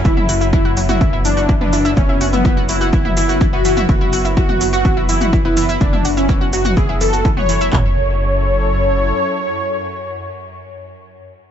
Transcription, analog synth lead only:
X:1
M:4/4
L:1/16
Q:1/4=125
K:F#m
V:1 name="Analog synth lead"
E3 z E2 z E2 z D2 z D2 z | C2 z B,2 z E2 E2 E2 z F2 z | F3 z F2 z F2 z E2 z E2 z | D2 z C2 z F2 G2 A2 z c2 z |
c16- | c16 |]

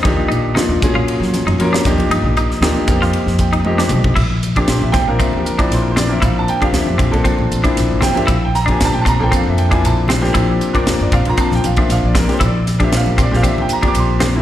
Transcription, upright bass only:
X:1
M:4/4
L:1/16
Q:"Swing 16ths" 1/4=117
K:Fmix
V:1 name="Upright bass" clef=bass
E,, z B,,,2 z E,, z B,,2 _G, z _G,, F,, z E,, z | G,, B,,,2 z D,, z F,,2 z F,,4- F,, _C,, z | [K:Bblyd] B,,,4 B,, B,,, B,, B,,, z D,,3 B,,,4 | B,,,2 z2 D,, F,, B,, B,,, z B,,, B,,, z B,,, G,,,2 z |
B,,,4 B,, B,,, B,, B,,, z F,,3 B,,,4 | B,,,2 z2 E,, G,, B,, B,,, z B,,, B,,, z B,,, B,,,2 z | B,,,4 B,, B,,, B,, B,,, z D,,3 B,,,4 |]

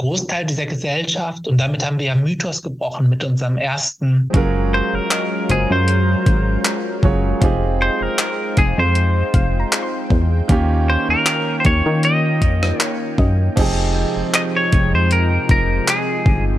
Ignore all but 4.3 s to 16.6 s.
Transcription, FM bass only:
X:1
M:4/4
L:1/16
Q:"Swing 16ths" 1/4=78
K:Fm
V:1 name="FM bass" clef=bass
_G,,,3 G,,, z2 G,,, _G,,3 A,,,2 z2 G,,,2 | F,,,3 F,,, z2 F,,, F,,3 F,,,2 z2 =E,,2 | E,,3 E,, z2 E,, E,3 F,,2 z2 _G,,2 | F,,,3 F,,, z2 F,,, F,,3 F,,,2 z2 G,,,2 |]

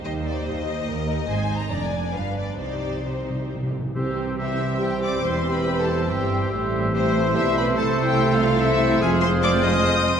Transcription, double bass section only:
X:1
M:3/4
L:1/8
Q:1/4=143
K:Cm
V:1 name="Double bass section" clef=bass
E,,2 E,,2 E,,2 | A,,,2 F,,,2 G,,,2 | C,,4- C,, z | [K:C] C,,6 |
E,,,4 G,,,2 | A,,,4 B,,,2 | C,,6 | [K:Fdor] F,,,6 |]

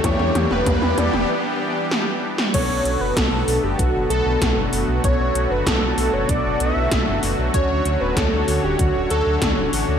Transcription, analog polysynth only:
X:1
M:4/4
L:1/8
Q:1/4=96
K:Bm
V:1 name="Analog polysynth"
[E,DEG]3 [E,DEG] z4 | [B,,B,DA]3 [B,,B,DA]4- [B,,B,DA] | [B,,B,DA]3 [B,,B,DA]4- [B,,B,DA] | [D,CDF]3 [D,CDF]4- [D,CDF] |]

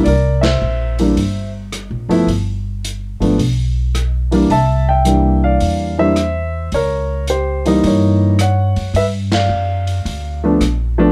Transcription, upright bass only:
X:1
M:4/4
L:1/8
Q:"Swing" 1/4=108
K:C
V:1 name="Upright bass" clef=bass
C,,2 _B,,,2 G,,,2- (3G,,, B,,, ^F,,, | G,,,3 _A,,, B,,,4 | C,,4 E,,4 | ^C,,4 G,,3 ^F,, |
G,,2 ^F,,2 D,,2 _B,,,2 |]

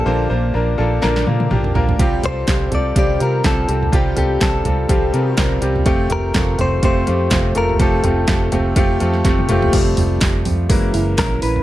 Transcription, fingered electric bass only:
X:1
M:4/4
L:1/8
Q:"Swing 16ths" 1/4=124
K:Fmix
V:1 name="Fingered electric bass" clef=bass
B,,, B,,, B,,, B,,, B,,, B,, B,,, B,,, | C,, C,, C,, C,, C,, C, C,, C,, | C,, C,, C,, C,, C,, C, C,, C,, | F,,, F,,, F,,, F,,, F,,, F,, F,,, F,,, |
F,,, F,,, F,,, F,,, F,,, F,, F,,, F,,, | F,,, F,,, F,,, F,, _G,,, G,,, B,,, B,,, |]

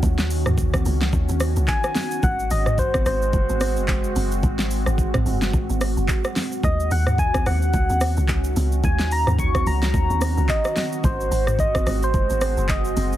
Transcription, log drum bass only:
X:1
M:4/4
L:1/16
Q:"Swing 16ths" 1/4=109
K:Ebdor
V:1 name="Log drum bass" clef=bass
E,,3 E,,3 D,,2 E,, E,,2 D,, z4 | A,,,2 A,,,4 A,,,2 G,,, A,,,2 G,,,3 G,,,2 | A,,,3 A,,,3 G,,,2 A,,, A,,,2 G,,, z4 | E,,2 E,,4 E,,2 D,, E,,2 D,,3 D,,2 |
E,,3 E,,3 D,,2 E,, E,,2 D,, z4 | A,,,2 A,,,4 A,,,2 G,,, A,,,2 G,,,3 G,,,2 |]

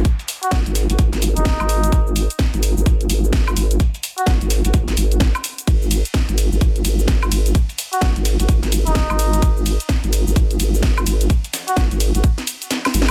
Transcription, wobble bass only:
X:1
M:4/4
L:1/16
Q:"Swing 16ths" 1/4=128
K:D#phr
V:1 name="Wobble bass" clef=bass
z4 G,,, G,,,2 G,,, G,,, G,,,2 F,,,2 G,,,3 | G,,,3 z2 G,,,2 G,,, G,,,2 G,,,2 G,,,2 G,,,2 | z4 G,,, G,,,2 G,,, A,,, G,,, G,,,3 z3 | G,,,3 z2 G,,,2 G,,, G,,,2 G,,,2 G,,,2 G,,,2 |
z4 G,,, G,,,2 G,,, G,,, G,,,2 F,,,2 G,,,3 | G,,,3 z2 G,,,2 G,,, G,,,2 G,,,2 G,,,2 G,,,2 | z4 G,,, G,,,2 G,,, z6 G,,,2 |]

